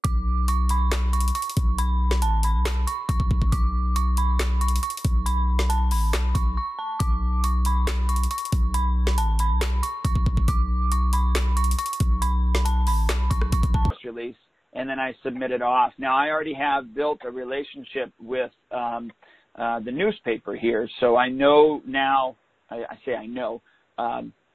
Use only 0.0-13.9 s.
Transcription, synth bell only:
X:1
M:4/4
L:1/8
Q:1/4=138
K:Bm
V:1 name="Synth bell"
d'2 c' b2 c' c' z | b2 a b2 c' c' z | d'2 c' b2 c' c' z | b2 a b2 c' c' a |
d'2 c' b2 c' c' z | b2 a b2 c' c' z | d'2 c' b2 c' c' z | b2 a b2 c' c' a |]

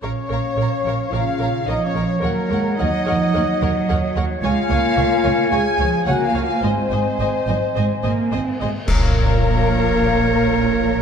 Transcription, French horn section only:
X:1
M:4/4
L:1/8
Q:1/4=109
K:Bbm
V:1 name="French horn section"
D4 F2 (3E D D | B,2 E4- E z | F4 A2 (3G F F | C6 z2 |
B,8 |]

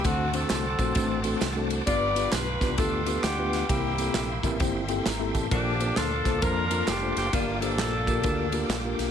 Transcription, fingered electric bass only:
X:1
M:4/4
L:1/8
Q:"Swing" 1/4=132
K:Gdor
V:1 name="Fingered electric bass" clef=bass
D,,2 C,, B,,, A,,,2 C,,2 | G,,,2 =B,,, C,, D,,2 D,,2 | C,,2 B,,, A,,, G,,,2 _A,,, =A,,, | B,,,2 D,, C,, F,,2 F,,, _G,,, |
G,,,2 B,,,2 D,,2 B,,, =B,,, |]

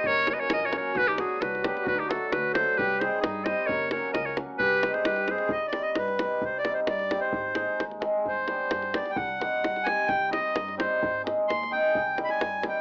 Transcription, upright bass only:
X:1
M:2/4
L:1/8
Q:1/4=131
K:none
V:1 name="Upright bass" clef=bass
^F,,,2 ^A,,,2 | B,,,2 C,,2 | D,,2 D,,2 | C,,2 G,,2 |
^F,,,2 ^C,,2 | C,,2 G,,2 | C,,2 G,,2 | C,,2 G,,2 |
_A,,,2 _E,,2 | G,,,2 G,,2 | C,,2 G,,2 | C,,2 G,,2 |
_A,,,2 _E,,2 | C,,2 G,,2 |]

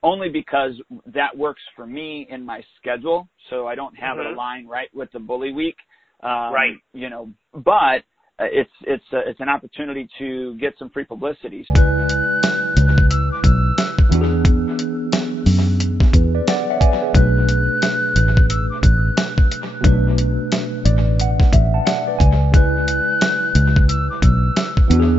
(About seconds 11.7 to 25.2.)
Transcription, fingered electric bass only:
X:1
M:4/4
L:1/8
Q:"Swing 16ths" 1/4=89
K:C#phr
V:1 name="Fingered electric bass" clef=bass
C,,2 z C,,2 B,,, z E,,- | E,, z2 F,,2 E,, z2 | B,,,2 z A,,,2 A,,, z2 | B,,,2 z A,,,2 A,,, z C,,- |
C,,2 z C,,2 B,,, z E,, |]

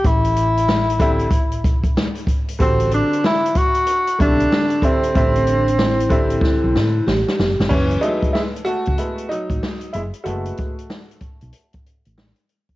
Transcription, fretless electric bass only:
X:1
M:4/4
L:1/16
Q:"Swing 16ths" 1/4=94
K:Alyd
V:1 name="Fretless electric bass" clef=bass
A,,,8- A,,,2 B,,,3 z3 | A,,,3 z6 z B,,,2 z4 | A,,,8 z B,,, A,,2 A,,, z F,,, =G,,, | F,,,2 z4 z C,, z3 A,,, z2 F,,, z |
F,,,2 z4 z B,,, z3 A,,,2 z3 |]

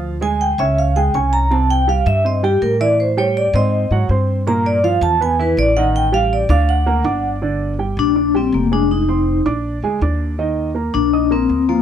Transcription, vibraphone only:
X:1
M:4/4
L:1/16
Q:1/4=162
K:Gm
V:1 name="Vibraphone"
z2 _a2 g2 =e2 f2 g2 ^g2 b2 | a2 g2 f2 =e2 _e2 G2 B2 d2 | c2 ^c2 d2 e4 z6 | b2 d2 f2 a2 _a2 =B2 d2 ^f2 |
g2 f2 d2 f2 ^f6- f z | z6 D4 C2 B,2 D2 | E6 z8 z2 | z6 D4 C4 B,2 |]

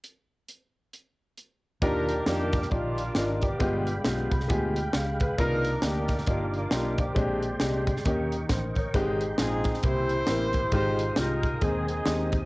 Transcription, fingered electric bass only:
X:1
M:4/4
L:1/8
Q:"Swing" 1/4=135
K:Eb
V:1 name="Fingered electric bass" clef=bass
z8 | E,,2 F,,2 B,,,2 A,,,2 | G,,,2 =B,,, C,, D,,2 _D,,2 | C,,2 D,,2 G,,,2 _C,,2 |
B,,,2 C,,2 E,,2 =A,,,2 | A,,,2 B,,,2 C,,2 =A,,,2 | A,,,2 C,,2 E,,2 E,,2 |]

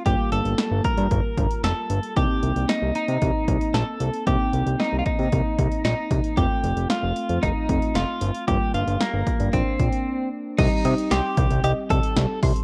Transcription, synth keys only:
X:1
M:4/4
L:1/8
Q:1/4=114
K:Cdor
V:1 name="Synth keys"
[G,B,F]8 | [B,CE]8 | [B,CE]8 | [A,CF]4- [A,CF] [A,CF]3 |
[G,B,F]4 [B,CD]4 | [G,CEG]8 |]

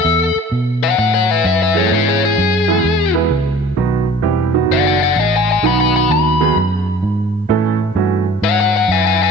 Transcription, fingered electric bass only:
X:1
M:4/4
L:1/8
Q:"Swing" 1/4=129
K:Bmix
V:1 name="Fingered electric bass" clef=bass
E,, z B,,2 A,,2 F,,2 | G,,2 F,,2 E,,2 C,,2 | B,,,2 E,,,2 F,,,2 A,,,2 | B,,,2 D,,2 F,,2 G,,2 |
A,,2 =G,,2 ^G,,2 F,,2 |]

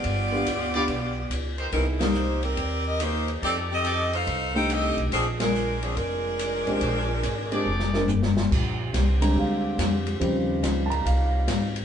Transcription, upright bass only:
X:1
M:4/4
L:1/8
Q:"Swing" 1/4=142
K:Bbmix
V:1 name="Upright bass" clef=bass
G,,,2 D,,2 =B,,,2 _D,,2 | C,,4 E,,4 | F,,4 C,,3 _C,, | B,,,4 F,,,3 =A,,, |
B,,,2 A,,,2 F,,,4 | B,,,2 C,,2 D,,2 F,,2 | E,,2 _D,,2 C,,2 A,,,2 |]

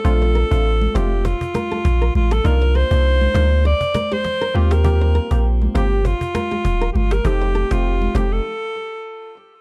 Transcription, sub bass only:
X:1
M:4/4
L:1/16
Q:"Swing 16ths" 1/4=100
K:Bb
V:1 name="Sub bass" clef=bass
B,,,3 A,,,3 F,,,3 z3 B,,,2 A,,,2 | C,,3 C,,3 D,,3 z4 z E,,2- | E,,3 B,,,3 G,,,3 z3 E,,,2 G,,,2 | F,,,3 F,,,3 F,,,2 z8 |]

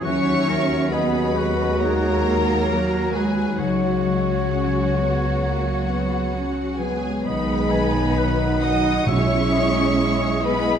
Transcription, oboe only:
X:1
M:4/4
L:1/8
Q:1/4=67
K:B
V:1 name="Oboe"
F A G F2 z A B | c6- c z | d g f2 e d3 |]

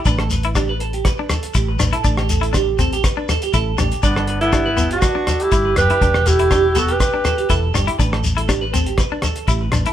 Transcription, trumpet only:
X:1
M:4/4
L:1/16
Q:"Swing 16ths" 1/4=121
K:Ador
V:1 name="Trumpet"
z16 | z16 | B,3 B,4 D4 E3 G2- | G2 E4 F G6 z3 |
z16 |]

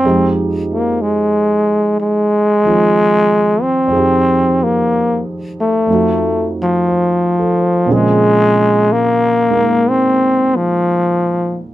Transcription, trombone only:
X:1
M:4/4
L:1/8
Q:"Swing" 1/4=61
K:Fm
V:1 name="Trombone"
C B, A,2 A,3 C- | C B, z =A,2 F,3 | [K:Bbm] A,2 B,2 C F,2 z |]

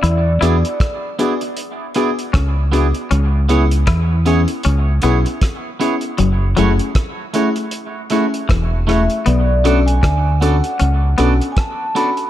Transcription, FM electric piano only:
X:1
M:4/4
L:1/16
Q:"Swing 16ths" 1/4=78
K:Bdor
V:1 name="FM electric piano"
z2 [B,DFG] z3 [B,DFG] [FG] z2 [B,DFG] z3 [B,DFG] z | z2 [B,CEG] z3 [B,CEG] [EG] z2 [B,CEG] z3 [B,CEG] [EG] | z2 [A,CEG] z3 [A,CEG] [EG] z2 [A,CEG] z3 [A,CEG] z | z2 [CDFA] z3 [CDFA] [FA] z2 [CDFA] z3 [CDFA] [FA] |]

